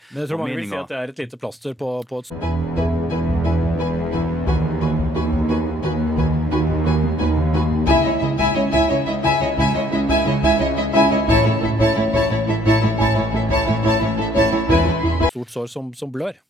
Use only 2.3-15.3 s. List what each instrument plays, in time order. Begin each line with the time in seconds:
Already playing: synth drone E2, grand piano B4
2.41 double bass section E1, cello section E2, analog synth bass E2, viola section E4, violin section B4 G#5
2.76 analog synth bass E2, viola section E4, grand piano G#4 E5, violin section B4 G#5, taiko
3.10 double bass section E1, cello section E2, analog synth bass E3, viola section E4, violin section B4 G#5
3.28 taiko
3.44 analog synth bass E2, viola section E4, violin section B4 G#5
3.62 taiko
3.78 double bass section E1, cello section E2, analog synth bass E3, viola section E4, violin section B4 G#5
4.12 analog synth bass E3, viola section E4, violin section B4 G#5, taiko
4.47 synth drone D#2, double bass section D#2, cello section D#2, analog synth bass D#3, viola section F#4, violin section B4 G#5, taiko
4.81 analog synth bass D#3, viola section F#4, violin section B4 G#5
4.99 taiko
5.15 cello section D#2, double bass section D#2, analog synth bass D#4, viola section F#4, violin section B4 G#5
5.33 taiko
5.49 analog synth bass D#4, viola section F#4, violin section B4 G#5
5.83 cello section D#2, double bass section D#2, analog synth bass D#3, viola section F#4, violin section B4 G#5
6.17 analog synth bass D#3, viola section F#4, violin section B4 G#5, taiko
6.51 cello section D#2, double bass section D#2, analog synth bass D#4, viola section F#4, violin section B4 G#5
6.69 taiko
6.85 analog synth bass D#3, viola section F#4, violin section B4 G#5
7.03 taiko high
7.18 cello section D#2, double bass section D#2, analog synth bass D#4, viola section F#4, violin section B4 G#5, taiko high
7.37 taiko mid
7.53 analog synth bass D#4, viola section F#4, violin section B4 G#5, taiko high
7.71 taiko low
7.86 cello section C#2, double bass section C#2, synth drone C#2, analog synth bass C#3, viola section E4, grand piano E4 E5, violin section E5 G#5, taiko
8.03 cello section C#2, viola section E4, violin section C#5 D#5
8.20 double bass section C#2, cello section C#2, analog synth bass C#3, viola section E4, violin section D#5 E5
8.37 cello section C#2, viola section E4, violin section E5 G#5, taiko
8.55 cello section C#2, double bass section C#2, analog synth bass C#4, viola section E4, violin section C#5 D#5
8.71 cello section C#2, viola section E4, violin section E5 G#5, taiko
8.89 double bass section C#2, cello section C#2, analog synth bass C#4, viola section E4, violin section C#5 D#5
9.06 cello section C#2, viola section E4, violin section D#5 E5
9.23 cello section C#2, double bass section C#2, analog synth bass C#3, viola section E4, violin section E5 G#5, grand piano G#5
9.41 cello section C#2, viola section E4, violin section C#5 D#5
9.58 double bass section C#2, cello section C#2, analog synth bass C#3, viola section E4, violin section E5 G#5, taiko
9.74 cello section C#2, viola section E4, violin section C#5 D#5
9.92 cello section C#2, double bass section C#2, analog synth bass C#4, viola section E4, violin section D#5 E5
10.09 cello section C#2, viola section E4, violin section E5 G#5, taiko
10.26 cello section C#2, double bass section C#2, analog synth bass C#3, viola section E4, violin section C#5 D#5
10.43 cello section C#2, viola section E4, violin section E5 G#5, taiko
10.60 cello section C#2, double bass section C#2, analog synth bass C#4, viola section E4, violin section C#5 D#5
10.77 cello section C#2, viola section E4, violin section D#5 E5
10.94 double bass section C#2, cello section C#2, analog synth bass C#4, viola section E4, violin section E5 G#5, grand piano B5, taiko
11.11 cello section C#2, viola section E4, violin section C#5 D#5
11.28 double bass section A1, synth drone A1, cello section A2, analog synth bass A2, viola section E4, violin section C#5 A5, taiko
11.45 cello section A2, violin section E4 C#5, viola section E4
11.62 double bass section A1, analog synth bass A2, cello section A2, viola section E4, violin section A4 E5
11.79 cello section A2, viola section E4, violin section C#5 A5, taiko
11.96 double bass section A1, cello section A2, analog synth bass A3, violin section E4 C#5, viola section E4
12.13 cello section A2, viola section E4, violin section C#5 A5, taiko
12.31 double bass section A1, cello section A2, analog synth bass A3, violin section E4 C#5, viola section E4
12.48 cello section A2, viola section E4, violin section A4 E5
12.65 double bass section A1, cello section A2, analog synth bass A2, viola section E4, violin section C#5 A5
12.81 cello section A2, violin section E4 C#5, viola section E4
12.98 double bass section A1, analog synth bass A2, cello section A2, viola section E4, violin section C#5 A5, grand piano G#5, taiko
13.16 cello section A2, violin section E4 C#5, viola section E4
13.32 double bass section A1, cello section A2, analog synth bass A3, viola section E4, violin section A4 E5
13.49 cello section A2, viola section E4, violin section C#5 A5, taiko
13.66 double bass section A1, analog synth bass A2, cello section A2, violin section E4 C#5, viola section E4
13.82 cello section A2, viola section E4, violin section C#5, taiko
13.87 violin section A5
14.00 double bass section A1, cello section A2, analog synth bass A3, viola section E4, violin section E4 C#5
14.17 cello section A2, viola section E4, violin section A4 E5
14.34 double bass section A1, cello section A2, analog synth bass A3, viola section E4, violin section C#5 A5, taiko
14.52 cello section A2, violin section E4 C#5, viola section E4
14.69 double bass section E1, synth drone E2, cello section E2, analog synth bass E2, viola section E4, violin section B4 G#5 B5 C6, taiko
14.86 cello section E2, viola section E4, violin section E4 B4
15.03 double bass section E1, cello section E2, analog synth bass E2, viola section E4, violin section G#4 E5
15.20 cello section E2, viola section E4, violin section B4 G#5, taiko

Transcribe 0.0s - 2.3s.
Men jeg tror mange vil si at det er et lite plaster på, på et